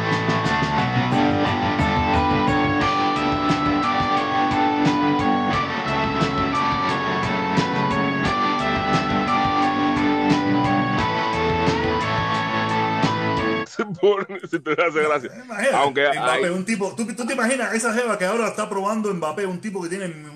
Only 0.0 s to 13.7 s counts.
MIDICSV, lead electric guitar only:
0, 0, Header, 1, 2, 480
1, 0, Start_track
1, 0, Tempo, 680272
1, 76, Time_signature, 4, 2, 24, 8
1, 9636, End_track
2, 0, Start_track
2, 0, Title_t, "Lead electric guitar"
2, 0, Program_c, 0, 29
2, 1268, Note_on_c, 0, 69, 84
2, 1507, Note_on_c, 0, 71, 87
2, 1514, Note_off_c, 0, 69, 0
2, 1746, Note_off_c, 0, 71, 0
2, 1749, Note_on_c, 0, 73, 94
2, 1985, Note_off_c, 0, 73, 0
2, 1988, Note_on_c, 0, 74, 92
2, 2230, Note_on_c, 0, 76, 88
2, 2233, Note_off_c, 0, 74, 0
2, 2709, Note_on_c, 0, 74, 87
2, 2720, Note_off_c, 0, 76, 0
2, 2938, Note_off_c, 0, 74, 0
2, 2941, Note_on_c, 0, 73, 88
2, 3184, Note_on_c, 0, 69, 77
2, 3188, Note_off_c, 0, 73, 0
2, 3424, Note_on_c, 0, 71, 89
2, 3430, Note_off_c, 0, 69, 0
2, 3667, Note_off_c, 0, 71, 0
2, 3670, Note_on_c, 0, 73, 85
2, 3889, Note_off_c, 0, 73, 0
2, 3904, Note_on_c, 0, 74, 93
2, 3968, Note_off_c, 0, 74, 0
2, 4134, Note_on_c, 0, 76, 87
2, 4590, Note_off_c, 0, 76, 0
2, 4607, Note_on_c, 0, 74, 92
2, 4855, Note_off_c, 0, 74, 0
2, 4858, Note_on_c, 0, 73, 88
2, 5099, Note_on_c, 0, 69, 77
2, 5108, Note_off_c, 0, 73, 0
2, 5341, Note_off_c, 0, 69, 0
2, 5344, Note_on_c, 0, 71, 84
2, 5567, Note_off_c, 0, 71, 0
2, 5583, Note_on_c, 0, 73, 86
2, 5827, Note_off_c, 0, 73, 0
2, 5830, Note_on_c, 0, 74, 96
2, 6051, Note_off_c, 0, 74, 0
2, 6073, Note_on_c, 0, 76, 98
2, 6547, Note_off_c, 0, 76, 0
2, 6550, Note_on_c, 0, 74, 90
2, 6772, Note_off_c, 0, 74, 0
2, 6792, Note_on_c, 0, 73, 88
2, 7037, Note_on_c, 0, 69, 76
2, 7038, Note_off_c, 0, 73, 0
2, 7280, Note_off_c, 0, 69, 0
2, 7283, Note_on_c, 0, 71, 82
2, 7516, Note_on_c, 0, 73, 84
2, 7524, Note_off_c, 0, 71, 0
2, 7760, Note_on_c, 0, 71, 85
2, 7761, Note_off_c, 0, 73, 0
2, 7995, Note_off_c, 0, 71, 0
2, 7998, Note_on_c, 0, 69, 75
2, 8240, Note_off_c, 0, 69, 0
2, 8243, Note_on_c, 0, 71, 83
2, 8480, Note_on_c, 0, 73, 89
2, 8486, Note_off_c, 0, 71, 0
2, 8932, Note_off_c, 0, 73, 0
2, 8969, Note_on_c, 0, 69, 73
2, 9210, Note_off_c, 0, 69, 0
2, 9213, Note_on_c, 0, 71, 76
2, 9447, Note_on_c, 0, 73, 84
2, 9454, Note_off_c, 0, 71, 0
2, 9636, Note_off_c, 0, 73, 0
2, 9636, End_track
0, 0, End_of_file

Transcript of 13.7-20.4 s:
Se pone, si te hace gracia. Imagínate, Aunque Mbappé, hay- un tipo, ¿tú, tú te imaginas esa jeva que ahora está probando Mbappé, un tipo que tiene